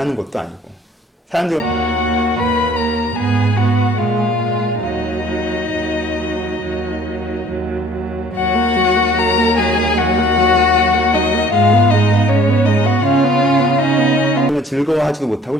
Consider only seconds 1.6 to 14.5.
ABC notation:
X:1
M:4/4
L:1/16
Q:1/4=77
K:Ebm
V:1 name="Violin"
g4 c'2 b2 a2 g2 f4 | e12 z4 | g4 b2 a2 g6 e2 | f2 e2 d2 e g f4 e3 f |]
V:2 name="Violin"
G4 c2 B2 A2 G2 F4 | E12 z4 | G4 B2 A2 G6 E2 | F2 E2 D2 E G F4 E3 F |]
V:3 name="Viola"
B,2 B,2 B,2 B,2 C2 C2 A,2 A,2 | G,2 G,2 G,2 G,2 G,2 G,2 G,2 G,2 | G, B, G, B, G, B, G, B, G, B, G, B, G, B, G, B, | A, C A, C A, C A, C D C D C D C D C |]
V:4 name="Cello" clef=bass
E,,4 E,,4 A,,4 B,,4 | E,,4 E,,4 E,,4 E,,4 | E,,16 | A,,8 D,8 |]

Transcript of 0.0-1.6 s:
하는 것도 아니고 사람들이